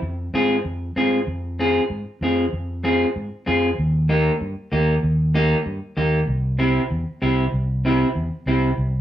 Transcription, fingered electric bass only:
0.02 F2
0.34 G#2
0.65 F2
0.96 G#2
1.27 F2
1.90 G#2
2.21 F2
2.53 F2
3.16 G#2
3.47 F2
3.78 D#2
4.41 G2
4.72 D#2
5.03 D#2
5.66 G2
5.97 D#2
6.27 C2
6.91 E2
7.22 C2
7.53 C2
8.16 E2
8.46 C2
8.78 C2

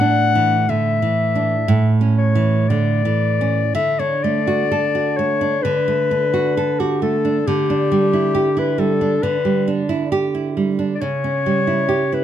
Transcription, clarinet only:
Already playing: F#5
0.70 E5
2.18 C#5
2.70 D5
3.75 E5
4.00 C#5
4.24 D5
5.17 C#5
5.62 B4
6.80 G4
7.02 A4
7.47 G4
8.59 B4
8.80 A4
9.23 B4
10.95 D5
11.01 C#5
12.14 B4

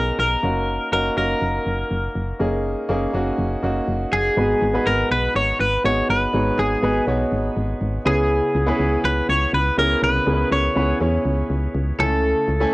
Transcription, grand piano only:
Already playing: B2 B3 C#4 D#4 F#4 G#4
0.43 A#3 C#4 D#4 F#4
0.92 A#3 C#4 D#4 F#4
1.16 A#3 C#4 D#4 F#4
2.39 A#3 C#4 D#4 G#4
2.89 A#3 C#4 D#4 G#4
3.13 A#3 C#4 D#4 F#4
3.63 A#3 C#4 D#4 F#4
4.37 G#2 B3 D#4 F#4 G#4 B4
4.73 B3 D#4 F#4 G#4 B4
5.84 B3 D#4 F#4 G#4 C#5
6.33 G#2 B3 D#4 F#4 G#4 C#5
6.82 B3 D#4 F#4 G#4 B4
7.07 B3 D#4 F#4 G#4 C#5
8.05 C#3 B3 C#4 E4 G#4 B4
8.66 B3 C#4 E4 G#4 B4
9.77 B3 C#4 E4 G#4 A#4
10.02 C#3
10.26 B3 C#4 E4 G#4 A#4
10.34 B4
10.75 B3 C#4 E4 G#4 B4
11.00 B3 C#4 E4 G#4 C#5
11.99 C#3 A3 C#4 E4 A4 G#5
12.60 A3 C#4 E4 A4 G#5

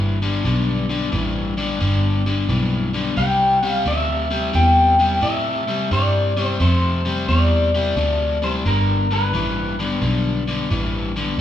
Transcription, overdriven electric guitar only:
Already playing: G2 E3
0.22 G2 D3
0.44 G2 D3
0.89 G2 D3
1.12 G2 E3
1.57 G2 D3
1.80 G2 D3
2.26 G2 D3
2.49 G2 E3
2.93 G2 D3
3.16 C3 G3
3.63 C3 G3
3.85 C3 A3
4.30 C3 G3
4.53 C3 G3
4.99 C3 G3
5.21 C3 A3
5.68 C3 G3
5.91 C3 G3
6.37 C3 G3
6.60 C3 A3
7.05 C3 G3
7.28 C3 G3
7.75 C3 G3
7.97 C3 A3
8.42 C3 G3
8.65 G2 D3
9.11 G2 D3
9.33 G2 E3
9.79 G2 D3
10.01 G2 D3
10.48 G2 D3
10.70 G2 E3
11.16 G2 D3

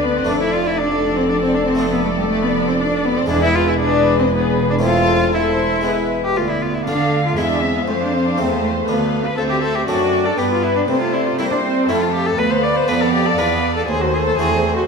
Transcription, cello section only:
Already playing: D3
0.29 F2
3.30 E2
6.36 D2
6.87 D3
7.37 E2
7.87 F2
8.37 E2
8.87 D2
9.37 D2
9.88 F#2
10.38 G2
10.88 C3
11.38 C4
11.88 F2
12.38 D2
12.88 F2
13.38 E2
13.88 D#2
14.38 E2

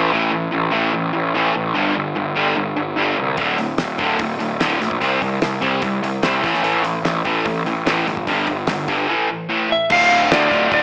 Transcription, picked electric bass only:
0.14 A1
0.53 A1
0.74 A1
0.94 A1
1.15 A1
1.35 A1
1.56 A1
1.76 G1
1.97 G1
2.17 G1
2.36 G1
2.57 G1
2.77 G1
2.98 G1
3.18 C2
3.38 D1
3.80 D1
3.99 D1
4.20 D1
4.39 D1
4.60 D1
4.81 A#1
5.02 C2
5.22 C2
5.41 C2
5.63 C2
5.82 C2
6.02 C2
6.23 C2
6.44 A1
6.63 A1
7.03 A1
7.26 A1
7.46 A1
7.65 A1
7.86 A1
8.06 G1
8.27 G1
8.48 G1
8.68 G1
8.89 G1
9.91 D1
10.11 D1
10.31 D2
10.52 D1
10.72 D1

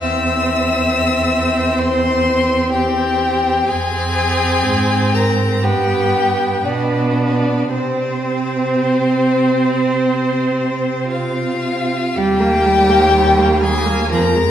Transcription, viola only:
Already playing: C4
3.69 C4
5.63 B3
6.64 B3
7.70 C4
12.17 G3
12.40 A#3
12.66 G3
12.90 A#3
13.13 G3
13.38 A#3
13.62 G3
13.86 A#3
14.11 F3
14.35 G#3

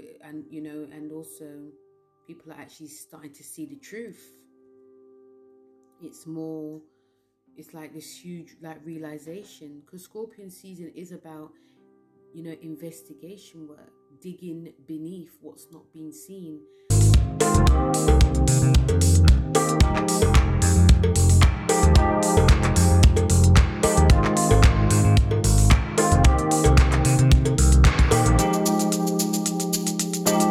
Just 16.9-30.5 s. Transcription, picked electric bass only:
Already playing: G#1
17.54 F1
17.67 C2
18.08 C2
18.48 C3
18.62 C3
18.89 F2
19.28 C2
19.81 F1
20.22 F1
20.62 F2
20.76 F2
21.16 F1
21.83 D#2
21.96 F1
22.37 F1
22.76 F2
22.90 F2
23.30 F1
23.84 muted picked electric bass stroke
23.97 D#2
24.10 G#1
24.51 G#1
24.91 G#2
25.05 G#2
25.44 G#1
26.12 F1
26.25 C2
26.65 C2
27.05 C3
27.19 C3
27.58 C2
28.12 A#2
28.26 A#1

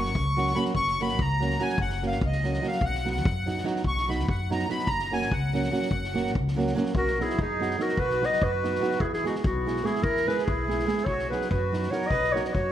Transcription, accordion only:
Already playing: C#6
0.55 B5
0.76 C#6
1.02 B5
1.21 A#5
1.62 G#5
1.81 F#5
2.07 F5
2.26 D#5
2.67 F5
2.85 F#5
3.11 F#5
3.88 C#6
4.09 B5
4.30 F#5
4.52 A#5
4.71 B5
4.87 A#5
5.13 G#5
5.32 F#5
6.97 F#4
7.21 E4
7.40 D#4
7.81 F#4
8.00 F#4
8.24 B4
8.43 F#4
8.99 E4
9.08 E4
9.28 D#4
9.47 B3
9.85 E4
10.03 E4
10.31 G#4
10.48 E4
11.08 F#4
11.33 G#4
11.54 F#4
11.93 A#4
12.10 B4
12.35 A#4
12.49 B4
12.55 F#4

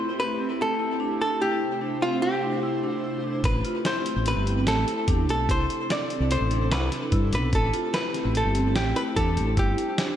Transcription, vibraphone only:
0.39 C4
0.79 E4
1.00 D4
1.41 E4
1.81 D4
2.02 C4
2.43 D4
2.63 E4
2.84 D4
3.04 E4
3.24 D4
3.65 F4
3.85 E4
4.46 C4
4.88 E4
5.08 D4
5.49 E4
5.90 D4
6.10 C4
6.52 D4
6.72 E4
6.93 D4
7.13 E4
7.33 D4
7.74 F4
7.93 E4
8.55 C4
8.96 E4
9.17 D4
9.58 E4
9.98 D4

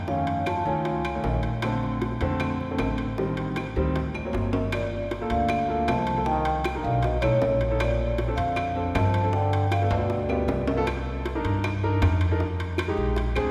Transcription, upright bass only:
Already playing: F2
0.66 C#2
1.24 A#1
2.21 F2
2.79 A1
3.76 D2
4.34 G1
5.30 D2
5.88 C2
6.84 B1
7.23 B1
7.42 A#1
8.37 F2
8.95 G2
9.90 D2
10.48 C2
11.44 G2
12.02 F2
12.97 A#1
13.36 D2

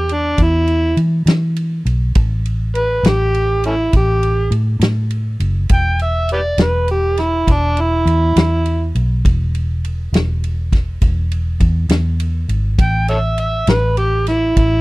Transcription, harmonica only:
Already playing: G4
0.13 D4
0.43 E4
2.77 B4
3.09 G4
3.66 A3 C#4 E4
3.96 G4
5.74 G5
6.02 E5
6.33 G4 B4 D5
6.63 B4
6.91 G4
7.20 E4
7.52 D4
7.80 E4
12.81 G5
13.09 A4 C#5 E5
13.40 E5
13.69 B4
13.98 G4
14.28 E4
14.58 E4

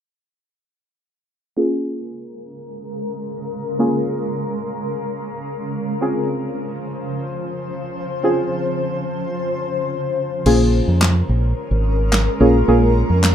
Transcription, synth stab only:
1.57 A#3 C#4 F4 G#4
3.79 A#3 C#4 F4 G#4
6.01 C4 C#4 F4 G#4
8.23 C4 C#4 F4 G#4
10.46 A#3 C#4 F4 G#4
12.40 A#3 C#4 F4 G#4
12.68 A#3 C#4 F4 G#4

